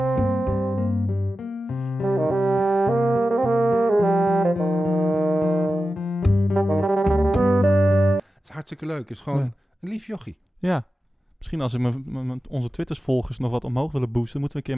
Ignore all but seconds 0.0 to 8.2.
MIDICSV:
0, 0, Header, 1, 4, 480
1, 0, Start_track
1, 0, Key_signature, -3, "minor"
1, 0, Tempo, 606061
1, 1338, Time_signature, 4, 2, 24, 8
1, 1338, Tempo, 584795
1, 2778, Tempo, 559701
1, 6857, End_track
2, 0, Start_track
2, 0, Title_t, "Bassoon"
2, 0, Program_c, 0, 70
2, 0, Note_on_c, 0, 60, 68
2, 818, Note_off_c, 0, 60, 0
2, 1617, Note_on_c, 0, 55, 61
2, 1737, Note_on_c, 0, 51, 64
2, 1749, Note_off_c, 0, 55, 0
2, 1845, Note_on_c, 0, 55, 80
2, 1857, Note_off_c, 0, 51, 0
2, 2321, Note_on_c, 0, 58, 76
2, 2334, Note_off_c, 0, 55, 0
2, 2661, Note_off_c, 0, 58, 0
2, 2666, Note_on_c, 0, 58, 74
2, 2723, Note_on_c, 0, 60, 67
2, 2735, Note_off_c, 0, 58, 0
2, 2785, Note_on_c, 0, 58, 88
2, 2798, Note_off_c, 0, 60, 0
2, 3163, Note_on_c, 0, 56, 77
2, 3176, Note_off_c, 0, 58, 0
2, 3274, Note_on_c, 0, 55, 76
2, 3287, Note_off_c, 0, 56, 0
2, 3631, Note_off_c, 0, 55, 0
2, 3636, Note_on_c, 0, 53, 71
2, 3690, Note_off_c, 0, 53, 0
2, 3763, Note_on_c, 0, 51, 67
2, 4912, Note_off_c, 0, 51, 0
2, 5445, Note_on_c, 0, 55, 62
2, 5491, Note_off_c, 0, 55, 0
2, 5558, Note_on_c, 0, 51, 68
2, 5656, Note_off_c, 0, 51, 0
2, 5673, Note_on_c, 0, 55, 71
2, 5719, Note_off_c, 0, 55, 0
2, 5728, Note_on_c, 0, 55, 65
2, 5777, Note_off_c, 0, 55, 0
2, 5793, Note_on_c, 0, 55, 70
2, 5840, Note_off_c, 0, 55, 0
2, 5858, Note_on_c, 0, 55, 67
2, 5904, Note_off_c, 0, 55, 0
2, 5910, Note_on_c, 0, 55, 71
2, 5960, Note_off_c, 0, 55, 0
2, 5977, Note_on_c, 0, 55, 64
2, 6025, Note_off_c, 0, 55, 0
2, 6031, Note_on_c, 0, 55, 77
2, 6131, Note_on_c, 0, 59, 91
2, 6143, Note_off_c, 0, 55, 0
2, 6369, Note_off_c, 0, 59, 0
2, 6373, Note_on_c, 0, 62, 99
2, 6857, Note_off_c, 0, 62, 0
2, 6857, End_track
3, 0, Start_track
3, 0, Title_t, "Nylon-string guitar"
3, 0, Program_c, 1, 24
3, 0, Note_on_c, 1, 48, 44
3, 125, Note_on_c, 1, 58, 35
3, 128, Note_off_c, 1, 48, 0
3, 359, Note_off_c, 1, 58, 0
3, 372, Note_on_c, 1, 55, 41
3, 604, Note_off_c, 1, 55, 0
3, 615, Note_on_c, 1, 58, 37
3, 850, Note_off_c, 1, 58, 0
3, 862, Note_on_c, 1, 55, 36
3, 1095, Note_off_c, 1, 55, 0
3, 1099, Note_on_c, 1, 58, 36
3, 1331, Note_off_c, 1, 58, 0
3, 1338, Note_on_c, 1, 48, 51
3, 1589, Note_on_c, 1, 55, 49
3, 1822, Note_off_c, 1, 48, 0
3, 1822, Note_off_c, 1, 55, 0
3, 1832, Note_on_c, 1, 48, 49
3, 2062, Note_on_c, 1, 55, 38
3, 2063, Note_off_c, 1, 48, 0
3, 2295, Note_off_c, 1, 55, 0
3, 2299, Note_on_c, 1, 48, 51
3, 2532, Note_off_c, 1, 48, 0
3, 2538, Note_on_c, 1, 55, 38
3, 2767, Note_on_c, 1, 48, 38
3, 2768, Note_off_c, 1, 55, 0
3, 3008, Note_off_c, 1, 48, 0
3, 3015, Note_on_c, 1, 55, 44
3, 3247, Note_on_c, 1, 53, 54
3, 3252, Note_off_c, 1, 55, 0
3, 3473, Note_off_c, 1, 53, 0
3, 3483, Note_on_c, 1, 53, 48
3, 3722, Note_off_c, 1, 53, 0
3, 3732, Note_on_c, 1, 53, 52
3, 3972, Note_off_c, 1, 53, 0
3, 3982, Note_on_c, 1, 53, 42
3, 4221, Note_off_c, 1, 53, 0
3, 4231, Note_on_c, 1, 53, 49
3, 4457, Note_off_c, 1, 53, 0
3, 4467, Note_on_c, 1, 53, 46
3, 4692, Note_off_c, 1, 53, 0
3, 4702, Note_on_c, 1, 53, 42
3, 4926, Note_off_c, 1, 53, 0
3, 4936, Note_on_c, 1, 53, 44
3, 5162, Note_on_c, 1, 55, 59
3, 5166, Note_off_c, 1, 53, 0
3, 5391, Note_off_c, 1, 55, 0
3, 5401, Note_on_c, 1, 55, 59
3, 5629, Note_off_c, 1, 55, 0
3, 5639, Note_on_c, 1, 55, 57
3, 5869, Note_off_c, 1, 55, 0
3, 5880, Note_on_c, 1, 55, 51
3, 6107, Note_off_c, 1, 55, 0
3, 6118, Note_on_c, 1, 55, 63
3, 6349, Note_off_c, 1, 55, 0
3, 6359, Note_on_c, 1, 55, 54
3, 6599, Note_off_c, 1, 55, 0
3, 6610, Note_on_c, 1, 55, 44
3, 6848, Note_off_c, 1, 55, 0
3, 6857, End_track
4, 0, Start_track
4, 0, Title_t, "Upright bass"
4, 0, Program_c, 2, 32
4, 138, Note_on_c, 2, 43, 62
4, 290, Note_off_c, 2, 43, 0
4, 369, Note_on_c, 2, 43, 58
4, 999, Note_off_c, 2, 43, 0
4, 5180, Note_on_c, 2, 43, 78
4, 5642, Note_off_c, 2, 43, 0
4, 5883, Note_on_c, 2, 38, 80
4, 6040, Note_off_c, 2, 38, 0
4, 6119, Note_on_c, 2, 43, 84
4, 6755, Note_off_c, 2, 43, 0
4, 6857, End_track
0, 0, End_of_file